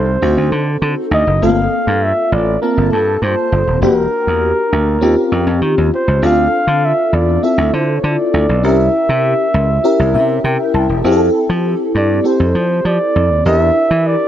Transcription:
Already playing: C2 C4 D#4 G4 A4 C5
0.22 D2 C4 D#4 F#4 A4
0.37 D2
0.52 D3
0.82 D3
1.11 D2 D#5
1.27 F#1
1.42 G1 A3 C4 F4 A4 F5
1.49 A#3
1.87 G2
2.03 E5
2.32 A1 D5
2.62 A#3 C4 F4 A#4 A5
2.77 G1
2.92 G2 A4
3.22 G2 C5
3.52 G1
3.67 D#1
3.82 E1 A#3 D4 F#4 G4 A#4
4.27 E2
4.73 D2
5.01 D#2 C4 C#4 F4 G4
5.32 F2
5.47 F2
5.62 D#3
5.78 D#2
5.95 C5
6.08 C#2
6.22 D2 C4 D4 F4 A4 F5
6.67 D3
6.85 E5
7.13 E2 D5
7.43 C4 E4 F4 A4 E5
7.58 D2
7.73 D3 C5
7.98 C#5
8.04 D3 D5
8.34 D2
8.49 B1
8.63 C2 C#4 E4 G4 A#4 E5
9.09 C3
9.54 C#2
9.84 C#4 E4 G4 A#4
9.99 C2
10.14 C3 E5
10.44 C3 G5
10.74 C2 A5
10.89 E1
11.04 F2 C4 E4 G4 G#4
11.12 A4
11.49 F3
11.95 G2 D5
12.24 C4 E4 G4 A4 C5
12.40 F2
12.55 F3
12.85 F3 D5
13.16 F2
13.30 D#2
13.45 E2 D4 E4 G4 A#4 E5
13.91 E3
14.06 D5

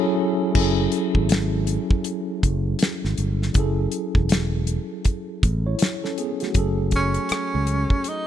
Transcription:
Already playing: F#3 C#4 E4 G#4 A4
0.53 F#1 F#3 C#4 E4, kick, crash
0.57 G#4 A4
0.92 closed hi-hat
1.15 G#1, kick
1.29 snare, closed hi-hat
1.67 closed hi-hat
1.91 kick
2.04 closed hi-hat
2.43 F#1, kick, closed hi-hat
2.79 snare, closed hi-hat
3.05 G#1, snare
3.17 G1, closed hi-hat
3.42 snare
3.53 F#1 F#3 C#4 E4, kick, closed hi-hat
3.58 G#4 A4
3.92 closed hi-hat
4.15 E1, kick
4.29 snare, closed hi-hat
4.67 closed hi-hat
5.05 kick, closed hi-hat
5.43 A1, kick, closed hi-hat
5.66 E4 C#5
5.79 snare, closed hi-hat
6.04 C#4 A4, snare
6.18 B3 G#4, closed hi-hat
6.40 A3 F#4, snare, closed hi-hat
6.52 F#1 F#3 C#4, kick, closed hi-hat
6.57 G#4 A4
6.91 kick, closed hi-hat
6.96 C#4
7.14 closed hi-hat
7.29 muted fingered electric bass stroke, cross-stick, closed hi-hat
7.55 C#2
7.67 closed hi-hat
7.90 kick
8.04 closed hi-hat
8.08 D#4

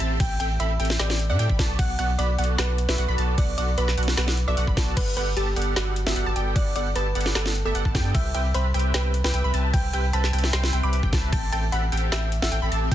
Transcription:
Already playing: E5
0.00 A1 C4 G4 A4 E5 A5, closed hi-hat
0.20 A1 C4 G4 A4 E5 G5, kick, closed hi-hat, crash
0.40 A1 C4 G4 A4 E5 G5, closed hi-hat
0.60 A1 C4 G4 A4 E5 B5, closed hi-hat
0.80 A1 C4 G4 A4 E5 G5, closed hi-hat
0.85 closed hi-hat
0.90 snare
0.99 A1 C4 G4 A4 D5 E5 G5, snare, closed hi-hat
1.10 snare
1.19 closed hi-hat
1.30 A2 C4 G4 A4 D5 E5 F#5
1.39 A2 C4 G4 A4 E5 G5, closed hi-hat
1.50 A1 C4 G4 A4 E5 B5, kick
1.59 B1 B3 F#4 A4 D5 A5, kick, snare, closed hi-hat
1.79 B1 B3 F#4 A4 D5 F#5, kick, closed hi-hat, crash
1.99 B1 B3 F#4 A4 D5 F#5, closed hi-hat
2.19 B1 B3 F#4 A4 D5 B5, closed hi-hat
2.39 B1 B3 F#4 A4 D5 F#5, closed hi-hat
2.44 closed hi-hat
2.58 B1 B3 F#4 A4 B4 D5 F#5, snare, closed hi-hat
2.78 closed hi-hat
2.89 B1 B3 F#4 A4 B4 D5 E5, snare
2.98 B1 B3 F#4 A4 D5 F#5, closed hi-hat
3.09 B1 B3 F#4 A4 D5 B5
3.18 B1 B3 F#4 A4 D5 A5, closed hi-hat
3.38 B1 B3 F#4 A4 D5 F#5, kick, closed hi-hat, crash
3.58 B1 B3 F#4 A4 D5 F#5, closed hi-hat
3.78 B1 B3 F#4 A4 B4 D5 B5, closed hi-hat
3.88 snare
3.97 B1 B3 F#4 A4 D5 F#5, closed hi-hat
4.03 closed hi-hat
4.08 snare
4.17 B1 B3 F#4 A4 B4 D5 F#5, snare, closed hi-hat
4.28 snare
4.37 closed hi-hat
4.48 B1 B3 F#4 A4 D5 E5
4.57 B1 B3 F#4 A4 D5 F#5, closed hi-hat
4.67 B1 B3 F#4 A4 D5 B5, kick
4.77 B1 B3 F#4 A4 D5 A5, kick, snare, open hi-hat
4.97 G1 B3 G4 A4 B4 D5 F#5, kick, closed hi-hat, crash
5.17 G1 B3 G4 A4 B4 D5 F#5, closed hi-hat
5.37 G1 B3 G4 A4 D5 A5, closed hi-hat
5.56 G1 B3 G4 A4 D5 F#5, closed hi-hat
5.62 closed hi-hat
5.76 G1 B3 F#4 G4 A4 D5 F#5, snare, closed hi-hat
5.96 closed hi-hat
6.07 G1 B3 F#4 G4 A4 D5 E5, snare
6.16 G1 B3 G4 A4 D5 F#5, closed hi-hat
6.26 G1 B3 G4 A4 D5 A5
6.36 G1 B3 G4 A4 D5 G5, closed hi-hat
6.56 G1 B3 G4 A4 D5 F#5, kick, closed hi-hat, crash
6.76 G1 B3 G4 A4 D5 F#5, closed hi-hat
6.96 G1 B3 G4 A4 B4 D5 A5, closed hi-hat
7.15 G1 B3 G4 A4 D5 F#5, closed hi-hat
7.21 closed hi-hat
7.26 snare
7.35 G1 B3 G4 A4 D5 F#5, snare, closed hi-hat
7.46 snare
7.55 closed hi-hat
7.65 G1 B3 G4 A4 D5 E5
7.75 G1 B3 G4 A4 D5 F#5, closed hi-hat
7.85 G1 B3 G4 A4 D5 A5, kick
7.95 G2 B3 G4 A4 D5 G5, kick, snare, closed hi-hat
8.15 C2 C4 G4 B4 E5 G5, kick, closed hi-hat, crash
8.35 C2 C4 G4 B4 E5 G5, closed hi-hat
8.54 C2 C4 G4 B4 C5 E5 B5, closed hi-hat
8.74 C2 C4 G4 B4 E5 G5, closed hi-hat
8.79 closed hi-hat
8.94 C2 C4 G4 B4 E5 G5, snare, closed hi-hat
9.14 closed hi-hat
9.24 C2 C4 G4 B4 E5 G5, snare
9.34 C2 C4 G4 B4 E5 G5, closed hi-hat
9.44 C2 C4 G4 B4 E5 B5
9.54 C2 C4 G4 B4 E5 A5, closed hi-hat
9.74 C2 C4 G4 B4 E5 G5, kick, closed hi-hat, crash
9.93 C2 C4 G4 B4 E5 G5, closed hi-hat
10.13 C2 C4 G4 B4 E5 A5 B5, closed hi-hat
10.24 snare
10.33 C2 C4 G4 B4 E5 G5, closed hi-hat
10.39 closed hi-hat
10.44 snare
10.53 C2 C4 G4 B4 E5 G5 C6, snare, closed hi-hat
10.64 snare
10.73 C2 C4 G4 B4 E5 G5, closed hi-hat
10.83 C2 C4 G4 B4 E5 B5 D6
10.93 closed hi-hat
11.03 C2 C4 G4 B4 E5 G5, kick
11.13 C2 C4 G4 B4 E5 A5, kick, snare, closed hi-hat
11.33 A1 C4 G4 A4 E5 G5 A5, kick, closed hi-hat, crash
11.52 A1 C4 G4 A4 E5 G5 A5, closed hi-hat
11.72 A1 C4 G4 A4 E5 F#5 B5, closed hi-hat
11.92 A1 C4 G4 A4 E5 G5, closed hi-hat
11.97 closed hi-hat
12.12 A1 C4 G4 A4 E5 G5, snare, closed hi-hat
12.32 closed hi-hat
12.42 A1 C4 G4 A4 E5 F#5, snare
12.52 A1 C4 G4 A4 E5 G5, closed hi-hat
12.62 A1 C4 G4 A4 E5 B5
12.72 A1 C4 G4 A4 E5 A5, closed hi-hat

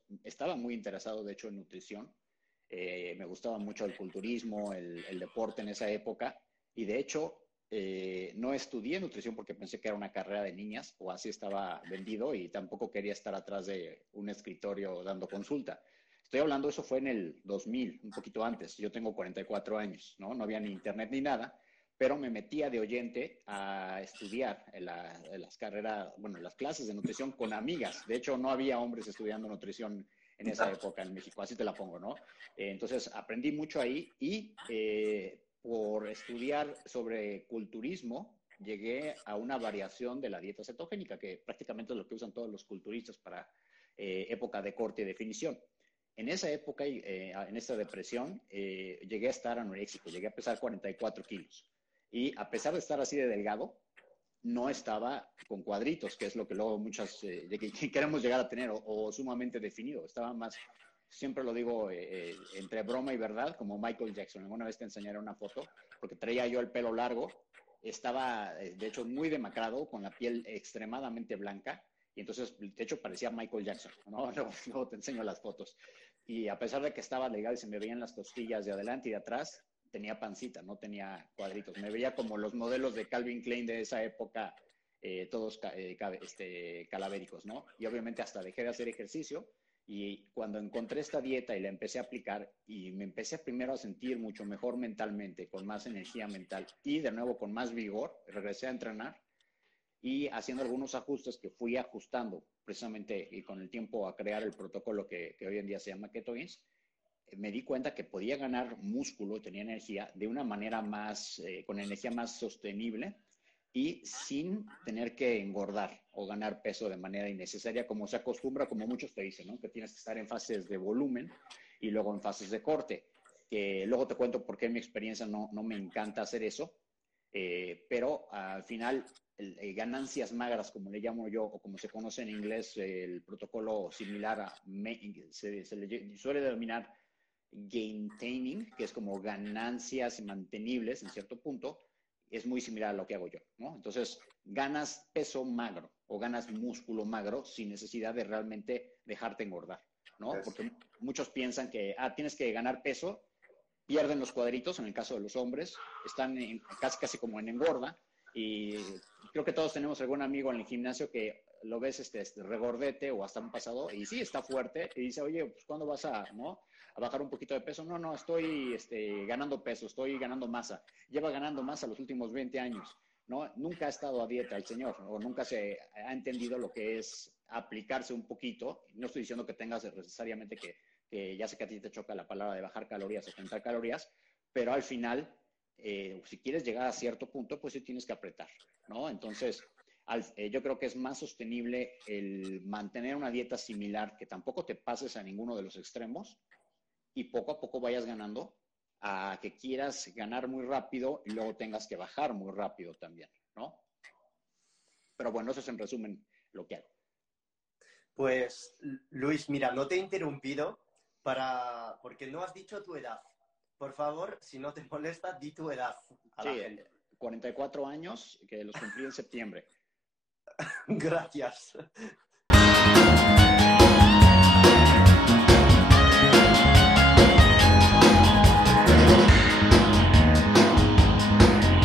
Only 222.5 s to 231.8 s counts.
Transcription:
222.52 G#2 D#3 G#3 B3 D#4 G#4 B4 D#5, kick, crash, shaker
222.73 G#2 D#3 G#3 B3 D#4, closed hi-hat, shaker
222.85 G#2, shaker
222.94 G#2 D#3 G#3 B3 D#4 F5, snare, closed hi-hat, tambourine, shaker
223.07 D#2
223.15 G#2 D#3 G#3 B3 D#4, closed hi-hat, shaker
223.27 G#2, shaker
223.37 G#2 D#3 G#3 B3 D#4 F#5, kick, closed hi-hat, shaker
223.58 G#2 D#3 G#3 B3 D#4 G#5, closed hi-hat, shaker
223.69 shaker
223.79 G#2 D#3 G#3 B3 D#4, kick, snare, closed hi-hat, tambourine, shaker
223.90 shaker
223.99 G#2 D#3 G#3 B3 D#4 A#5, kick, closed hi-hat, shaker
224.10 shaker
224.21 F#2 C#3 F#3 A#3 D#4 F#4 A#4 C#5, kick, closed hi-hat, shaker
224.25 C#4
224.43 F#2 C#3 F#3 A#3 C#4, closed hi-hat, shaker
224.53 F#2, shaker
224.64 F#2 C#3 F#3 A#3 C#4, snare, closed hi-hat, tambourine, shaker
224.76 D#2
224.85 F#2 C#3 F#3 A#3 C#4, snare, closed hi-hat, shaker
224.96 F#2, shaker
225.06 F#2 C#3 F#3 A#3 C#4, kick, closed hi-hat, shaker
225.26 F#2 A#2 C#3 F#3 A#3 C#4, closed hi-hat, shaker
225.39 shaker
225.48 C#2 F#2 C#3 F#3 A#3 C#4, kick, snare, closed hi-hat, tambourine, shaker
225.59 shaker
225.69 F#2 C#3 F#3 A#3 C#4, kick, closed hi-hat, shaker
225.80 shaker
225.90 C#2 C#3 F3 G#3 C#4 F4 G#4 C#5 D#5, kick, closed hi-hat, shaker
226.10 C#3 F3 G#3 C#4, closed hi-hat, shaker
226.22 C#3, shaker
226.32 C#3 F3 G#3 C#4 F5, snare, closed hi-hat, tambourine, shaker
226.44 G#1
226.53 C#3 F3 G#3 C#4, snare, closed hi-hat, shaker
226.65 C#2
226.74 C#3 F3 G#3 C#4 F#5, kick, closed hi-hat, shaker
226.96 C#2 C#3 F3 G#3 C#4 F5, closed hi-hat, shaker
227.17 C#2 C#3 F3 G#3 C#4, kick, snare, closed hi-hat, tambourine, shaker
227.29 shaker
227.36 G#1 G#2 D#3 G#3 B3 D#4 G#4 B4 D#5, kick, closed hi-hat
227.40 D#4, shaker
227.50 shaker
227.59 F1 G#2 D#3 G#3 B3 D#4 G#5, closed hi-hat, shaker
227.80 G#2 D#3 G#3 B3 D#4, closed hi-hat, shaker
227.92 G#1
228.01 G#2 D#3 G#3 B3 D#4, snare, closed hi-hat, tambourine, shaker
228.13 F1, shaker
228.22 G#2 D#3 G#3 B3 D#4, closed hi-hat, shaker
228.34 G#1, shaker
228.43 G#2 D#3 G#3 B3 D#4, kick, closed hi-hat, shaker
228.57 shaker
228.65 B1 G#2 D#3 G#3 B3 D#4, closed hi-hat, shaker
228.77 shaker
228.86 D#2 G#2 D#3 G#3 B3 D#4, snare, shaker
228.97 snare, shaker
229.07 G#1 G#2 D#3 G#3 B3 D#4, snare, shaker
229.18 snare, shaker
229.28 G#1 G#2 D#3 G#3 B3 D#4, kick, crash
229.50 G#3 B3 D#4, closed hi-hat
229.62 G#2
229.71 G#2 D#3 G#3 B3 D#4, kick, snare, closed hi-hat, tambourine
229.92 F1 G#3 B3 D#4, snare, closed hi-hat
230.12 D#2 G#2 D#3 G#3 B3 D#4, kick, closed hi-hat
230.33 G#3 B3 D#4, closed hi-hat
230.46 G#2
230.55 G#2 D#3 G#3 B3 D#4, snare, closed hi-hat, tambourine
230.75 G#2 G#3 B3 D#4, kick, closed hi-hat
230.97 G#1 G#2 D#3 G#3 B3 D#4, kick, closed hi-hat
231.18 G#3 B3 D#4, closed hi-hat
231.30 G#2
231.39 G#2 D#3 G#3 B3 D#4, kick, snare, closed hi-hat, tambourine
231.60 F1 G#3 B3 D#4, closed hi-hat
231.81 G#2

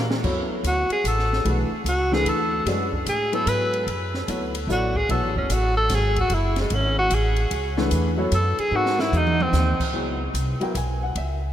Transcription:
Already playing: A#2 E3 D#4 G#4 B4
0.11 snare
0.23 F#2 F#3 B3 E4 A4 C#5, kick, crash
0.50 muted upright bass stroke
0.63 D2 F#4, hi-hat pedal, ride
0.90 G#4, muted upright bass stroke, ride
1.04 A1 A4, hi-hat pedal, ride
1.19 snare
1.33 snare
1.45 B1 E3 A3 D4 G#4 B4, ride
1.71 muted upright bass stroke
1.84 C#2, hi-hat pedal, ride
1.89 F#4
2.12 E3 A3 D4 G#4 A4 B4, snare
2.25 D2 A4, ride
2.66 F#2 G#3 C#4 F#4 B4 D5, snare, ride
2.93 kick
3.06 A2 G#4, hi-hat pedal, ride
3.32 F#3 B3 E4 A4 B4, ride
3.46 G#2 B4, hi-hat pedal, ride
3.73 ride
3.87 F#2, ride
4.14 snare
4.28 D2 F#3 B3 E4 A4 C#5, hi-hat pedal, ride
4.55 ride
4.67 A1 F#3 B3 E4 A4 D5, hi-hat pedal
4.72 F#4
4.95 G#4, kick
5.09 B1 F#3 B3 E4 A4 C#5, ride
5.23 A1
5.36 F#1 C#4, kick
5.49 A1 F#4, hi-hat pedal, ride
5.77 A4
5.89 G#1, snare, hi-hat pedal, ride
5.95 G#4
6.16 kick, ride
6.20 F#4
6.30 F#1, ride
6.34 E4
6.56 snare, ride
6.60 G#3
6.70 G#1, ride
6.75 C#4
6.99 F#4
7.10 A1, hi-hat pedal, ride
7.15 G#4
7.36 ride
7.51 C#2, ride
7.77 E3 A3 D4 G#4 B4, snare
7.91 E2, hi-hat pedal, ride
8.17 F#3 B3 E4 A4 C#5
8.32 F#2 A4, hi-hat pedal, ride
8.59 G#4, muted upright bass stroke, ride
8.71 G#2 G#3 C4 D#4 F#4 A#4
8.76 F#4
8.86 snare
8.99 E4, snare
9.12 E2, hi-hat pedal, mid tom
9.17 D#4
9.27 mid tom
9.40 C4, mid tom
9.53 D#2, snare, hi-hat pedal
9.80 kick, crash
9.93 C#2 F#3 B3 E4 G#4
10.34 C2, hi-hat pedal, ride
10.60 F#3 B3 E4 A#4 G5, muted upright bass stroke, ride
10.75 B1 G#5, hi-hat pedal, ride
11.03 F#5
11.15 C#2 E5, ride

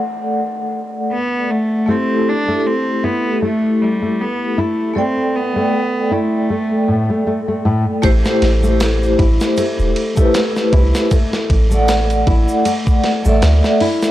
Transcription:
Already playing: A3 A4 D5 F#5, downlifter
1.13 B3
1.51 A3
1.86 A3 C4 E4 G4
1.91 A4
2.29 D4
2.48 A3
2.60 D4
2.67 C4
3.04 B3 E4
3.42 A3
3.82 G3
4.02 A3
4.21 B3
4.58 A3 E4
4.94 A3 A4 D5
4.98 C4 G5
5.36 B3
5.56 A3
6.11 A3 E4
6.50 A3
6.88 A2
7.10 A3
7.27 A3
7.48 A3
7.65 A2
8.02 A1 A3 E4 G4 C5, kick, ride, shaker
8.25 snare, shaker
8.42 A1, snare, ride
8.61 A3 E4 G4, shaker
8.66 C5
8.80 snare, ride, triangle, shaker
9.03 shaker
9.19 A1 E4, kick, ride
9.40 snare, shaker
9.57 A3, ride, shaker
9.79 E1, shaker
9.96 ride
10.16 A3 E4 G4, kick, shaker
10.20 B4
10.34 snare, ride, shaker
10.56 snare, shaker
10.73 C2 E4, kick, ride
10.95 snare, shaker
11.11 A3, kick, ride, shaker
11.33 snare, shaker
11.50 A1, kick, ride
11.70 A3 A4 D5, shaker
11.74 F#5
11.88 snare, ride, triangle, shaker
12.10 ride, shaker
12.27 A1 E4, kick, ride
12.48 shaker
12.65 A3, ride, shaker
12.87 kick, shaker
13.04 snare, ride
13.23 A1 A3 A4 D5, triangle, shaker
13.27 E5
13.42 D2, snare, ride, shaker
13.64 snare, shaker
13.80 E4, open hi-hat
14.02 snare, shaker

